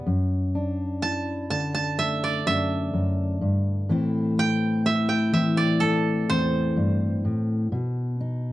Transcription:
0, 0, Header, 1, 3, 480
1, 0, Start_track
1, 0, Tempo, 956785
1, 30, Time_signature, 4, 2, 24, 8
1, 4275, End_track
2, 0, Start_track
2, 0, Title_t, "Koto"
2, 0, Program_c, 0, 107
2, 0, Note_on_c, 0, 76, 83
2, 57, Note_off_c, 0, 76, 0
2, 514, Note_on_c, 0, 81, 90
2, 753, Note_off_c, 0, 81, 0
2, 755, Note_on_c, 0, 81, 72
2, 874, Note_off_c, 0, 81, 0
2, 876, Note_on_c, 0, 81, 77
2, 997, Note_on_c, 0, 76, 84
2, 1122, Note_on_c, 0, 74, 72
2, 1237, Note_off_c, 0, 76, 0
2, 1239, Note_on_c, 0, 76, 95
2, 1506, Note_off_c, 0, 81, 0
2, 1925, Note_off_c, 0, 74, 0
2, 1988, Note_off_c, 0, 76, 0
2, 2203, Note_on_c, 0, 79, 94
2, 2438, Note_on_c, 0, 76, 77
2, 2550, Note_off_c, 0, 79, 0
2, 2552, Note_on_c, 0, 79, 76
2, 2675, Note_off_c, 0, 76, 0
2, 2677, Note_on_c, 0, 76, 73
2, 2796, Note_on_c, 0, 74, 75
2, 2911, Note_on_c, 0, 69, 81
2, 3158, Note_on_c, 0, 72, 96
2, 3228, Note_off_c, 0, 79, 0
2, 3426, Note_off_c, 0, 76, 0
2, 3599, Note_off_c, 0, 74, 0
2, 3865, Note_off_c, 0, 69, 0
2, 4019, Note_off_c, 0, 72, 0
2, 4275, End_track
3, 0, Start_track
3, 0, Title_t, "Steel-string acoustic guitar"
3, 0, Program_c, 1, 25
3, 32, Note_on_c, 1, 42, 70
3, 276, Note_on_c, 1, 62, 56
3, 514, Note_on_c, 1, 64, 63
3, 753, Note_off_c, 1, 62, 0
3, 756, Note_on_c, 1, 50, 62
3, 760, Note_on_c, 1, 62, 56
3, 1000, Note_on_c, 1, 57, 56
3, 1227, Note_off_c, 1, 42, 0
3, 1232, Note_off_c, 1, 62, 0
3, 1233, Note_on_c, 1, 42, 61
3, 1238, Note_on_c, 1, 62, 53
3, 1466, Note_off_c, 1, 42, 0
3, 1472, Note_on_c, 1, 42, 61
3, 1710, Note_off_c, 1, 42, 0
3, 1712, Note_on_c, 1, 43, 60
3, 1925, Note_off_c, 1, 62, 0
3, 1926, Note_off_c, 1, 57, 0
3, 1951, Note_off_c, 1, 43, 0
3, 1952, Note_off_c, 1, 64, 0
3, 1953, Note_off_c, 1, 50, 0
3, 1953, Note_on_c, 1, 45, 74
3, 1955, Note_on_c, 1, 52, 61
3, 1959, Note_on_c, 1, 57, 58
3, 1962, Note_on_c, 1, 60, 60
3, 1966, Note_on_c, 1, 64, 65
3, 2189, Note_off_c, 1, 60, 0
3, 2195, Note_on_c, 1, 60, 57
3, 2432, Note_off_c, 1, 64, 0
3, 2438, Note_on_c, 1, 64, 61
3, 2667, Note_off_c, 1, 52, 0
3, 2671, Note_off_c, 1, 60, 0
3, 2673, Note_on_c, 1, 52, 63
3, 2677, Note_on_c, 1, 60, 60
3, 2912, Note_off_c, 1, 57, 0
3, 2918, Note_on_c, 1, 57, 58
3, 3154, Note_off_c, 1, 60, 0
3, 3158, Note_on_c, 1, 40, 58
3, 3161, Note_on_c, 1, 60, 58
3, 3392, Note_off_c, 1, 40, 0
3, 3394, Note_on_c, 1, 43, 61
3, 3630, Note_off_c, 1, 45, 0
3, 3633, Note_off_c, 1, 43, 0
3, 3636, Note_on_c, 1, 45, 59
3, 3843, Note_off_c, 1, 52, 0
3, 3845, Note_off_c, 1, 57, 0
3, 3847, Note_off_c, 1, 60, 0
3, 3871, Note_off_c, 1, 45, 0
3, 3873, Note_on_c, 1, 47, 74
3, 3874, Note_off_c, 1, 64, 0
3, 4117, Note_on_c, 1, 63, 56
3, 4275, Note_off_c, 1, 47, 0
3, 4275, Note_off_c, 1, 63, 0
3, 4275, End_track
0, 0, End_of_file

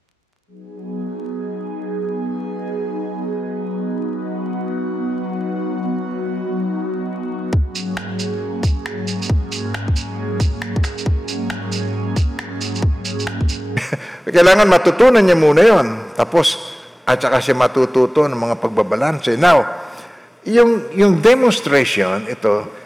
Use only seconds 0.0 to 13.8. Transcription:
0, 0, Header, 1, 3, 480
1, 0, Start_track
1, 0, Key_signature, 5, "minor"
1, 0, Tempo, 441176
1, 514, Time_signature, 4, 2, 24, 8
1, 14979, End_track
2, 0, Start_track
2, 0, Title_t, "Analog synth pad"
2, 0, Program_c, 0, 89
2, 508, Note_on_c, 0, 59, 71
2, 509, Note_on_c, 0, 54, 76
2, 509, Note_on_c, 0, 68, 86
2, 512, Note_on_c, 0, 63, 69
2, 4313, Note_off_c, 0, 68, 0
2, 4343, Note_on_c, 0, 66, 89
2, 8147, Note_off_c, 0, 59, 0
2, 8149, Note_off_c, 0, 63, 0
2, 8150, Note_off_c, 0, 66, 0
2, 8181, Note_on_c, 0, 44, 79
2, 8182, Note_on_c, 0, 61, 74
2, 8187, Note_on_c, 0, 58, 71
2, 8187, Note_on_c, 0, 68, 86
2, 14979, Note_off_c, 0, 44, 0
2, 14979, Note_off_c, 0, 54, 0
2, 14979, Note_off_c, 0, 58, 0
2, 14979, Note_off_c, 0, 61, 0
2, 14979, Note_off_c, 0, 68, 0
2, 14979, End_track
3, 0, Start_track
3, 0, Title_t, "Drums"
3, 8190, Note_on_c, 9, 36, 105
3, 8299, Note_off_c, 9, 36, 0
3, 8438, Note_on_c, 9, 82, 49
3, 8546, Note_off_c, 9, 82, 0
3, 8669, Note_on_c, 9, 26, 95
3, 8778, Note_off_c, 9, 26, 0
3, 8915, Note_on_c, 9, 82, 50
3, 9024, Note_off_c, 9, 82, 0
3, 9392, Note_on_c, 9, 36, 94
3, 9399, Note_on_c, 9, 82, 51
3, 9500, Note_off_c, 9, 36, 0
3, 9508, Note_off_c, 9, 82, 0
3, 9638, Note_on_c, 9, 26, 94
3, 9746, Note_off_c, 9, 26, 0
3, 9877, Note_on_c, 9, 82, 49
3, 9985, Note_off_c, 9, 82, 0
3, 10034, Note_on_c, 9, 82, 27
3, 10113, Note_on_c, 9, 36, 100
3, 10143, Note_off_c, 9, 82, 0
3, 10222, Note_off_c, 9, 36, 0
3, 10358, Note_on_c, 9, 82, 50
3, 10467, Note_off_c, 9, 82, 0
3, 10600, Note_on_c, 9, 26, 96
3, 10709, Note_off_c, 9, 26, 0
3, 10749, Note_on_c, 9, 36, 52
3, 10836, Note_on_c, 9, 82, 49
3, 10858, Note_off_c, 9, 36, 0
3, 10945, Note_off_c, 9, 82, 0
3, 11315, Note_on_c, 9, 36, 90
3, 11321, Note_on_c, 9, 82, 49
3, 11424, Note_off_c, 9, 36, 0
3, 11430, Note_off_c, 9, 82, 0
3, 11552, Note_on_c, 9, 26, 96
3, 11661, Note_off_c, 9, 26, 0
3, 11709, Note_on_c, 9, 36, 92
3, 11792, Note_on_c, 9, 26, 55
3, 11792, Note_on_c, 9, 82, 51
3, 11818, Note_off_c, 9, 36, 0
3, 11901, Note_off_c, 9, 26, 0
3, 11901, Note_off_c, 9, 82, 0
3, 11948, Note_on_c, 9, 82, 27
3, 12034, Note_on_c, 9, 36, 98
3, 12057, Note_off_c, 9, 82, 0
3, 12143, Note_off_c, 9, 36, 0
3, 12276, Note_on_c, 9, 82, 50
3, 12385, Note_off_c, 9, 82, 0
3, 12511, Note_on_c, 9, 26, 96
3, 12619, Note_off_c, 9, 26, 0
3, 12753, Note_on_c, 9, 82, 50
3, 12862, Note_off_c, 9, 82, 0
3, 13234, Note_on_c, 9, 36, 92
3, 13238, Note_on_c, 9, 82, 51
3, 13343, Note_off_c, 9, 36, 0
3, 13347, Note_off_c, 9, 82, 0
3, 13479, Note_on_c, 9, 26, 95
3, 13587, Note_off_c, 9, 26, 0
3, 13724, Note_on_c, 9, 82, 52
3, 13833, Note_off_c, 9, 82, 0
3, 13875, Note_on_c, 9, 82, 28
3, 13953, Note_on_c, 9, 36, 101
3, 13984, Note_off_c, 9, 82, 0
3, 14062, Note_off_c, 9, 36, 0
3, 14200, Note_on_c, 9, 82, 52
3, 14308, Note_off_c, 9, 82, 0
3, 14355, Note_on_c, 9, 82, 29
3, 14436, Note_on_c, 9, 26, 99
3, 14464, Note_off_c, 9, 82, 0
3, 14545, Note_off_c, 9, 26, 0
3, 14586, Note_on_c, 9, 36, 56
3, 14676, Note_on_c, 9, 82, 53
3, 14695, Note_off_c, 9, 36, 0
3, 14785, Note_off_c, 9, 82, 0
3, 14979, End_track
0, 0, End_of_file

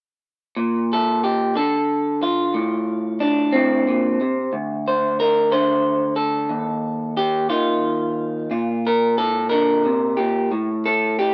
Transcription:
0, 0, Header, 1, 2, 480
1, 0, Start_track
1, 0, Tempo, 660793
1, 405, Time_signature, 6, 3, 24, 8
1, 4722, Tempo, 666667
1, 8201, End_track
2, 0, Start_track
2, 0, Title_t, "Clean electric guitar"
2, 0, Program_c, 0, 27
2, 410, Note_on_c, 0, 46, 59
2, 676, Note_on_c, 0, 69, 75
2, 896, Note_off_c, 0, 69, 0
2, 899, Note_on_c, 0, 67, 73
2, 1130, Note_off_c, 0, 46, 0
2, 1130, Note_on_c, 0, 50, 52
2, 1133, Note_off_c, 0, 67, 0
2, 1138, Note_on_c, 0, 69, 75
2, 1613, Note_off_c, 0, 69, 0
2, 1617, Note_on_c, 0, 65, 69
2, 1846, Note_on_c, 0, 45, 62
2, 1851, Note_off_c, 0, 50, 0
2, 2327, Note_on_c, 0, 62, 78
2, 2561, Note_on_c, 0, 60, 78
2, 2565, Note_off_c, 0, 45, 0
2, 2574, Note_on_c, 0, 45, 55
2, 2578, Note_off_c, 0, 65, 0
2, 2814, Note_off_c, 0, 45, 0
2, 2817, Note_on_c, 0, 46, 54
2, 3050, Note_off_c, 0, 62, 0
2, 3054, Note_off_c, 0, 46, 0
2, 3057, Note_on_c, 0, 48, 52
2, 3285, Note_off_c, 0, 60, 0
2, 3288, Note_on_c, 0, 38, 62
2, 3294, Note_off_c, 0, 48, 0
2, 3542, Note_on_c, 0, 72, 74
2, 3773, Note_off_c, 0, 72, 0
2, 3776, Note_on_c, 0, 70, 79
2, 4007, Note_on_c, 0, 50, 60
2, 4008, Note_off_c, 0, 70, 0
2, 4011, Note_on_c, 0, 72, 66
2, 4473, Note_off_c, 0, 72, 0
2, 4475, Note_on_c, 0, 69, 72
2, 4714, Note_off_c, 0, 38, 0
2, 4717, Note_on_c, 0, 39, 56
2, 4723, Note_off_c, 0, 50, 0
2, 5198, Note_off_c, 0, 69, 0
2, 5205, Note_on_c, 0, 67, 80
2, 5436, Note_off_c, 0, 67, 0
2, 5439, Note_on_c, 0, 65, 73
2, 5443, Note_on_c, 0, 51, 53
2, 6143, Note_off_c, 0, 39, 0
2, 6145, Note_off_c, 0, 51, 0
2, 6162, Note_off_c, 0, 65, 0
2, 6167, Note_on_c, 0, 46, 59
2, 6171, Note_on_c, 0, 65, 37
2, 6425, Note_on_c, 0, 70, 82
2, 6648, Note_off_c, 0, 70, 0
2, 6651, Note_on_c, 0, 69, 80
2, 6875, Note_off_c, 0, 69, 0
2, 6878, Note_on_c, 0, 70, 80
2, 6891, Note_on_c, 0, 50, 55
2, 7133, Note_off_c, 0, 50, 0
2, 7136, Note_on_c, 0, 48, 50
2, 7361, Note_off_c, 0, 65, 0
2, 7363, Note_on_c, 0, 67, 62
2, 7370, Note_off_c, 0, 46, 0
2, 7374, Note_off_c, 0, 48, 0
2, 7379, Note_on_c, 0, 46, 50
2, 7603, Note_off_c, 0, 70, 0
2, 7608, Note_off_c, 0, 67, 0
2, 7611, Note_off_c, 0, 46, 0
2, 7614, Note_on_c, 0, 45, 62
2, 7857, Note_on_c, 0, 69, 81
2, 8090, Note_off_c, 0, 69, 0
2, 8097, Note_on_c, 0, 67, 82
2, 8201, Note_off_c, 0, 45, 0
2, 8201, Note_off_c, 0, 67, 0
2, 8201, End_track
0, 0, End_of_file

